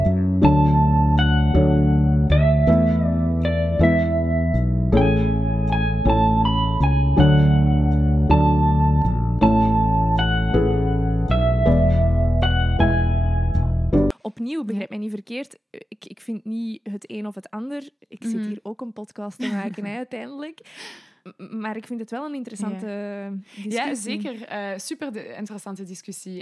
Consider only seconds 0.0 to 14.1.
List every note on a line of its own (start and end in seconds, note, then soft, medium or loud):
0.00 0.38 F#1 medium
0.00 0.38 F#2 medium
0.00 0.41 F#3 medium
0.00 0.45 E4 medium
0.00 0.42 A4 medium
0.00 0.42 C#5 medium
0.00 0.11 E5 medium
0.06 0.40 F#2 medium
0.41 2.63 D2 medium
0.41 1.51 D2 medium
0.41 2.63 D3 medium
0.41 1.13 F#3 medium
0.41 1.13 D4 medium
0.41 1.13 A4 medium
0.41 1.13 C#5 medium
0.41 1.15 A5 medium
1.19 2.27 F#5 medium
1.54 2.26 D2 medium
1.54 2.25 F#3 medium
1.54 2.25 D4 medium
1.54 2.26 A4 medium
1.54 2.26 C#5 medium
2.30 2.64 D2 medium
2.30 3.06 E5 medium
2.67 3.76 E2 medium
2.67 3.76 E3 medium
2.67 3.38 A3 medium
2.67 3.38 E4 medium
2.67 3.38 B4 medium
2.67 3.39 E5 medium
3.06 3.39 D5 medium
3.45 3.82 D5 medium
3.79 4.51 E2 medium
3.79 4.89 E2 medium
3.79 4.89 E3 medium
3.79 4.51 G#3 medium
3.79 4.51 E4 medium
3.79 4.51 B4 medium
3.79 4.51 E5 medium
3.83 4.62 E5 medium
4.54 4.89 B1 medium
4.92 6.01 A1 loud
4.92 7.14 A1 medium
4.92 7.14 A2 medium
4.92 5.64 E4 medium
4.92 5.63 G#4 medium
4.92 5.63 A4 medium
4.92 5.64 C#5 medium
4.97 5.71 G#5 medium
5.72 6.09 G#5 medium
6.05 6.76 A1 medium
6.05 6.76 A3 medium
6.05 6.76 E4 medium
6.05 6.76 A4 medium
6.05 6.76 C#5 medium
6.09 6.45 A5 loud
6.45 6.83 B5 medium
6.80 7.14 C#2 medium
6.80 7.17 G#5 medium
7.16 9.37 D2 medium
7.16 8.26 D2 medium
7.16 9.38 D3 medium
7.16 7.88 F#3 medium
7.16 7.88 D4 medium
7.16 7.88 A4 medium
7.16 7.88 C#5 medium
7.16 8.27 F#5 medium
8.29 9.00 D2 medium
8.29 9.00 F#3 medium
8.29 9.00 D4 medium
8.29 9.00 A4 medium
8.29 9.00 D5 medium
8.29 9.10 A5 loud
9.05 9.39 A#1 medium
9.41 11.62 A1 medium
9.41 10.50 A1 medium
9.41 11.62 A2 medium
9.41 10.12 A3 medium
9.41 10.12 E4 medium
9.41 10.12 A4 medium
9.41 10.12 C#5 medium
9.41 10.18 A5 medium
10.19 11.31 F#5 medium
10.53 11.25 A1 medium
10.53 11.25 E4 medium
10.53 11.25 G#4 medium
10.53 11.25 A4 medium
10.53 11.25 B4 medium
11.29 11.63 B1 medium
11.29 12.43 E5 medium
11.65 12.75 E1 medium
11.65 13.88 E2 medium
11.65 13.88 E3 medium
11.65 12.37 G#3 medium
11.65 12.37 E4 medium
11.65 12.37 B4 medium
11.65 12.37 D5 medium
12.43 12.80 F#5 medium
12.79 13.51 E1 medium
12.79 13.50 G#3 medium
12.79 13.50 E4 medium
12.79 13.50 B4 medium
12.79 13.50 E5 medium
12.79 13.61 G#5 medium
13.55 13.89 E1 medium
13.93 14.11 G1 medium
13.93 14.11 G2 medium
13.93 14.11 G3 medium
13.93 14.11 F#4 medium
13.93 14.11 B4 medium
13.93 14.11 D5 medium